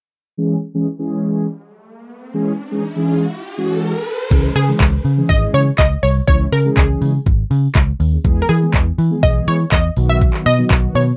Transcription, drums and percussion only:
4.31 kick loud
4.31 closed hi-hat medium
4.31 crash loud
4.56 open hi-hat medium
4.80 kick loud
4.80 clap loud
4.80 closed hi-hat medium
5.05 open hi-hat medium
5.30 kick loud
5.30 closed hi-hat medium
5.54 open hi-hat medium
5.79 kick loud
5.79 clap loud
5.79 closed hi-hat medium
6.03 open hi-hat medium
6.28 kick loud
6.28 closed hi-hat medium
6.53 open hi-hat medium
6.77 kick loud
6.77 clap loud
6.77 closed hi-hat medium
7.02 open hi-hat medium
7.26 kick loud
7.26 closed hi-hat medium
7.51 open hi-hat medium
7.75 kick loud
7.75 clap loud
7.75 closed hi-hat medium
8.00 open hi-hat medium
8.25 kick loud
8.25 closed hi-hat medium
8.49 open hi-hat medium
8.74 kick loud
8.74 clap loud
8.74 closed hi-hat medium
8.98 open hi-hat medium
9.23 kick loud
9.23 closed hi-hat medium
9.48 open hi-hat medium
9.72 kick loud
9.72 clap loud
9.72 closed hi-hat medium
9.97 open hi-hat medium
10.21 kick loud
10.21 closed hi-hat medium
10.34 clap medium
10.46 open hi-hat medium
10.71 kick loud
10.71 clap loud
10.71 closed hi-hat medium
10.95 open hi-hat medium

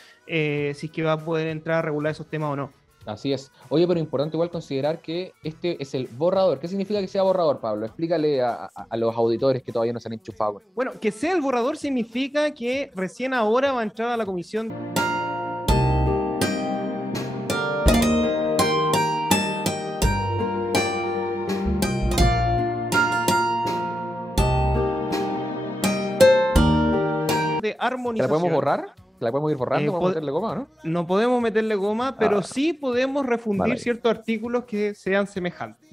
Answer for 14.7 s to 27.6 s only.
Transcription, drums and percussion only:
14.96 snare medium
14.96 ride soft
15.68 kick medium
15.68 ride soft
16.41 snare medium
16.41 ride soft
17.13 snare medium
17.13 ride soft
17.86 kick loud
18.58 snare medium
18.58 ride medium
19.31 snare medium
19.31 ride medium
20.03 kick medium
20.03 ride soft
20.39 ride medium
20.75 snare medium
21.47 snare medium
21.47 ride soft
22.19 kick loud
22.19 ride soft
22.92 snare medium
22.92 ride medium
23.65 snare medium
23.65 ride medium
24.38 kick medium
24.38 ride medium
24.74 ride medium
25.11 snare medium
25.11 ride medium
25.83 snare medium
25.83 ride medium
26.56 kick medium
27.28 snare medium

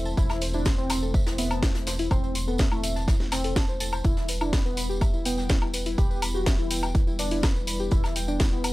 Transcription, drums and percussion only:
0.05 tambourine soft
0.17 kick loud
0.17 closed hi-hat medium
0.17 tambourine medium
0.29 snare soft
0.29 tambourine soft
0.29 low woodblock medium
0.41 closed hi-hat medium
0.41 open hi-hat loud
0.41 tambourine medium
0.53 tambourine soft
0.65 kick loud
0.65 snare loud
0.65 closed hi-hat loud
0.65 tambourine medium
0.78 tambourine soft
0.90 snare loud
0.90 closed hi-hat medium
0.90 open hi-hat loud
0.90 tambourine medium
0.90 low woodblock medium
1.03 tambourine soft
1.14 kick loud
1.14 closed hi-hat medium
1.14 tambourine medium
1.26 snare loud
1.26 closed hi-hat medium
1.26 tambourine soft
1.38 open hi-hat loud
1.38 tambourine medium
1.51 closed hi-hat medium
1.51 tambourine soft
1.51 low woodblock medium
1.63 kick loud
1.63 snare loud
1.63 closed hi-hat medium
1.63 tambourine medium
1.75 snare loud
1.75 closed hi-hat medium
1.75 tambourine soft
1.87 snare loud
1.87 closed hi-hat medium
1.87 open hi-hat loud
1.87 tambourine medium
1.99 open hi-hat medium
1.99 tambourine soft
2.11 kick loud
2.11 closed hi-hat medium
2.11 tambourine soft
2.11 low woodblock medium
2.24 tambourine soft
2.35 closed hi-hat medium
2.35 open hi-hat loud
2.35 tambourine medium
2.48 tambourine soft
2.58 kick loud
2.58 snare loud
2.58 closed hi-hat medium
2.58 tambourine medium
2.72 tambourine soft
2.72 low woodblock medium
2.83 closed hi-hat medium
2.83 open hi-hat loud
2.83 tambourine medium
2.96 snare soft
2.96 tambourine soft
3.08 kick loud
3.08 snare loud
3.08 closed hi-hat medium
3.08 tambourine soft
3.20 snare soft
3.20 tambourine soft
3.32 snare loud
3.32 closed hi-hat medium
3.32 open hi-hat loud
3.32 tambourine medium
3.32 low woodblock medium
3.44 open hi-hat medium
3.44 tambourine soft
3.56 kick loud
3.56 snare loud
3.56 closed hi-hat medium
3.56 tambourine medium
3.69 tambourine soft
3.80 closed hi-hat medium
3.80 open hi-hat loud
3.80 tambourine medium
3.93 tambourine soft
3.93 low woodblock medium
4.04 kick loud
4.04 closed hi-hat medium
4.04 tambourine medium
4.17 snare medium
4.17 tambourine soft
4.28 closed hi-hat medium
4.28 open hi-hat loud
4.28 tambourine medium
4.41 tambourine soft
4.41 low woodblock medium
4.53 kick loud
4.53 snare loud
4.53 closed hi-hat medium
4.53 tambourine medium
4.66 tambourine soft
4.77 closed hi-hat medium
4.77 open hi-hat loud
4.77 tambourine medium
4.91 tambourine soft
5.01 kick loud
5.01 closed hi-hat medium
5.01 tambourine medium
5.01 low woodblock medium
5.14 tambourine soft
5.25 closed hi-hat medium
5.25 open hi-hat loud
5.25 tambourine loud
5.38 snare soft
5.38 tambourine soft
5.49 kick loud
5.49 snare loud
5.49 closed hi-hat medium
5.49 tambourine medium
5.62 tambourine soft
5.62 low woodblock medium
5.74 closed hi-hat medium
5.74 open hi-hat loud
5.74 tambourine medium
5.86 open hi-hat medium
5.86 tambourine soft
5.98 kick loud
5.98 closed hi-hat medium
5.98 tambourine medium
6.11 tambourine soft
6.22 closed hi-hat medium
6.22 open hi-hat loud
6.22 tambourine medium
6.22 low woodblock medium
6.35 tambourine soft
6.46 kick loud
6.46 snare loud
6.46 closed hi-hat loud
6.46 tambourine medium
6.59 tambourine soft
6.71 closed hi-hat medium
6.71 open hi-hat loud
6.71 tambourine loud
6.83 snare soft
6.83 tambourine soft
6.83 low woodblock medium
6.95 kick loud
6.95 closed hi-hat medium
6.95 tambourine medium
7.07 tambourine soft
7.19 open hi-hat loud
7.19 open hi-hat medium
7.19 tambourine loud
7.31 open hi-hat medium
7.31 tambourine soft
7.43 kick loud
7.43 snare loud
7.43 closed hi-hat loud
7.43 tambourine medium
7.43 low woodblock medium
7.56 tambourine soft
7.67 closed hi-hat medium
7.67 open hi-hat loud
7.67 tambourine loud
7.79 tambourine soft
7.91 kick loud
7.91 closed hi-hat medium
7.91 tambourine medium
8.03 snare medium
8.03 tambourine soft
8.03 low woodblock medium
8.16 closed hi-hat medium
8.16 open hi-hat loud
8.16 tambourine medium
8.28 tambourine soft
8.40 kick loud
8.40 snare loud
8.40 closed hi-hat loud
8.40 tambourine medium
8.52 tambourine soft
8.64 closed hi-hat medium
8.64 open hi-hat loud
8.64 tambourine medium
8.64 low woodblock medium

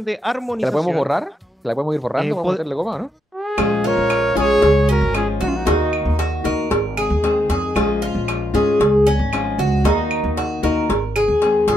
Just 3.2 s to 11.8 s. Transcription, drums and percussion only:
3.58 cowbell loud
3.58 claves medium
4.10 cowbell medium
4.10 claves medium
4.62 cowbell loud
5.14 cowbell medium
5.14 claves medium
5.67 cowbell loud
5.93 claves medium
6.19 cowbell medium
6.71 cowbell loud
6.97 claves medium
7.24 cowbell medium
7.50 cowbell medium
7.76 cowbell loud
7.76 claves medium
8.28 cowbell medium
8.28 claves medium
8.81 cowbell loud
9.33 cowbell medium
9.33 claves medium
9.85 cowbell loud
10.11 claves medium
10.37 cowbell medium
10.90 cowbell loud
11.16 claves medium
11.42 cowbell medium
11.68 cowbell medium

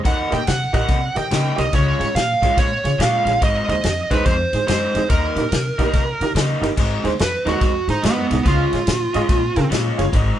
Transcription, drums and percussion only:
0.05 kick loud
0.05 snare soft
0.05 ride medium
0.32 snare soft
0.32 ride medium
0.47 snare loud
0.47 ride medium
0.74 kick medium
0.74 snare soft
0.74 ride medium
0.88 kick loud
0.88 snare soft
0.88 ride medium
1.16 snare soft
1.16 ride medium
1.31 snare loud
1.31 ride medium
1.58 snare soft
1.58 ride medium
1.73 kick loud
1.73 snare soft
1.73 ride medium
2.01 snare soft
2.01 ride medium
2.16 snare loud
2.16 ride medium
2.42 kick medium
2.42 snare soft
2.42 ride medium
2.58 kick loud
2.58 snare soft
2.58 ride medium
2.85 snare soft
2.85 ride medium
3.00 snare loud
3.00 ride medium
3.27 snare soft
3.27 ride medium
3.42 kick loud
3.42 snare soft
3.42 ride medium
3.69 snare soft
3.69 ride medium
3.84 snare loud
3.84 ride medium
4.11 kick medium
4.11 snare soft
4.11 ride medium
4.26 kick loud
4.26 snare soft
4.26 ride medium
4.53 snare soft
4.53 ride medium
4.68 snare loud
4.68 ride medium
4.95 snare soft
4.95 ride medium
5.10 kick loud
5.10 snare soft
5.10 ride medium
5.36 snare soft
5.36 ride medium
5.52 snare loud
5.52 ride medium
5.79 kick medium
5.79 snare soft
5.79 ride medium
5.93 kick loud
5.93 snare soft
5.93 ride medium
6.21 snare soft
6.21 ride medium
6.36 snare loud
6.36 ride medium
6.63 snare soft
6.63 ride medium
6.77 kick medium
6.77 snare soft
6.77 crash medium
7.05 snare soft
7.05 ride medium
7.19 snare loud
7.19 ride medium
7.47 snare soft
7.47 ride medium
7.61 kick loud
7.61 snare soft
7.61 ride medium
7.89 snare soft
7.89 ride medium
8.03 snare loud
8.03 ride medium
8.31 snare soft
8.31 ride medium
8.46 kick loud
8.46 snare soft
8.46 ride medium
8.73 snare soft
8.73 ride medium
8.87 snare loud
8.87 ride medium
9.14 snare soft
9.14 ride medium
9.29 kick loud
9.29 snare soft
9.29 ride medium
9.56 snare soft
9.56 ride medium
9.72 snare loud
9.72 ride medium
9.99 snare soft
9.99 ride medium
10.13 kick loud
10.13 snare soft
10.13 ride medium

